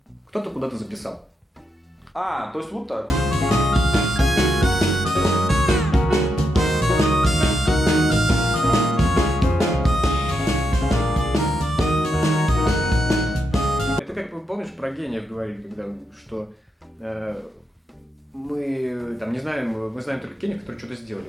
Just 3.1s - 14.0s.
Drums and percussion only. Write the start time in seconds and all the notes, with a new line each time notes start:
3.32 closed hi-hat, muted conga, high conga
3.50 snare, closed hi-hat, muted conga
3.76 kick, closed hi-hat, high conga, low conga
3.94 kick, snare, closed hi-hat, low conga
4.19 kick, closed hi-hat, high conga
4.28 high conga
4.37 snare, closed hi-hat
4.62 kick, closed hi-hat, muted conga, high conga, low conga
4.81 snare, closed hi-hat
5.05 closed hi-hat, muted conga, high conga
5.25 snare, closed hi-hat
5.50 kick, snare, closed hi-hat, high conga, low conga
5.68 kick, snare, closed hi-hat, muted conga, low conga
5.94 kick, closed hi-hat, high conga
6.03 high conga
6.12 snare, closed hi-hat, muted conga
6.38 closed hi-hat, muted conga, high conga, low conga
6.55 kick, snare, closed hi-hat
6.81 closed hi-hat, muted conga, high conga
6.99 snare, closed hi-hat
7.24 kick, snare, closed hi-hat, high conga, low conga
7.43 kick, snare, closed hi-hat, low conga
7.68 kick, closed hi-hat, muted conga, high conga
7.78 high conga
7.87 snare, closed hi-hat
8.11 closed hi-hat, muted conga, high conga, low conga
8.30 kick, snare, closed hi-hat
8.55 closed hi-hat, high conga
8.73 snare, closed hi-hat
8.99 kick, snare, closed hi-hat, high conga, low conga
9.16 kick, snare, closed hi-hat, muted conga, low conga
9.42 kick, closed hi-hat, muted conga, high conga
9.51 high conga
9.60 snare, closed hi-hat
9.74 high conga
9.85 kick, closed hi-hat, muted conga, high conga, low conga
10.03 kick, snare, crash, muted conga
10.28 closed hi-hat, muted conga, high conga
10.47 snare, closed hi-hat
10.72 kick, snare, closed hi-hat, muted conga, high conga, low conga
10.90 kick, snare, closed hi-hat, muted conga, low conga
11.16 kick, closed hi-hat, muted conga, high conga
11.26 high conga
11.34 snare, closed hi-hat, muted conga
11.48 high conga
11.60 closed hi-hat, high conga
11.79 kick, snare, closed hi-hat
12.04 closed hi-hat, muted conga, high conga
12.23 snare, closed hi-hat
12.48 kick, closed hi-hat, muted conga, high conga, low conga
12.66 kick, snare, closed hi-hat, muted conga, low conga
12.92 kick, closed hi-hat, muted conga, high conga
13.01 high conga
13.09 snare, closed hi-hat, muted conga
13.23 high conga
13.35 closed hi-hat, high conga
13.54 kick, snare, closed hi-hat, muted conga
13.79 closed hi-hat, muted conga, high conga